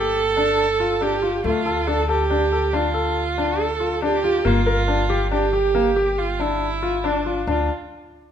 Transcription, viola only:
0.00 1.04 A4 loud
1.02 1.44 G4 medium
1.45 1.89 F4 medium
1.87 2.09 A4 medium
2.10 2.76 G4 medium
2.74 3.62 F4 medium
3.61 4.03 A4 medium
4.04 4.48 G4 loud
4.47 5.31 F4 medium
5.32 6.20 G4 medium
6.18 6.42 F4 medium
6.40 7.06 E4 medium
7.04 7.48 D4 medium
7.49 7.69 F4 medium

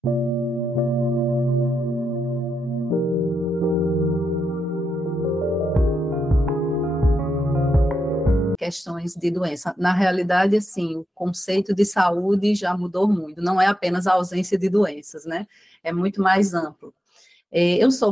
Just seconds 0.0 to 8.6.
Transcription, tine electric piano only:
0.04 0.56 C3 medium
0.04 0.57 A#3 medium
0.04 0.57 F4 medium
0.04 0.58 D5 medium
0.75 1.77 C3 medium
0.75 1.78 A#3 medium
0.75 1.79 F4 medium
0.75 1.79 D5 medium
2.90 3.42 F3 medium
2.90 3.43 D#4 medium
2.90 3.43 G4 medium
2.90 3.44 A#4 medium
3.61 4.63 F3 medium
3.61 4.64 D#4 medium
3.61 4.64 G4 medium
3.61 4.65 A#4 medium
5.06 5.24 F4 soft
5.06 5.24 A#4 medium
5.25 5.40 G4 medium
5.25 5.40 C5 medium
5.41 5.60 A4 medium
5.41 5.59 D5 medium
5.60 5.94 A#4 soft
5.60 5.94 D#5 medium
5.75 6.28 D#3 medium
5.75 6.28 C#4 medium
5.75 6.29 F4 medium
5.75 5.84 G4 medium
5.85 6.33 G#4 medium
6.47 7.49 D#3 medium
6.47 7.50 C#4 medium
6.47 7.20 F4 medium
6.47 7.20 G#4 medium
7.55 7.74 C5 soft
7.55 7.73 F5 medium
7.74 7.90 G#4 medium
7.74 7.90 C#5 medium
7.91 8.09 G4 medium
7.91 8.09 C5 medium
8.10 8.44 F4 soft
8.10 8.27 A#4 medium
8.25 8.55 G#2 medium
8.25 8.55 F#3 medium
8.25 8.55 C#4 medium
8.25 8.55 A#4 loud

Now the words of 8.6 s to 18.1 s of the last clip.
questões de doença. Na realidade, assim, o conceito de saúde já mudou muito, não é apenas a ausência de doenças, né, é muito mais amplo. É, eu sou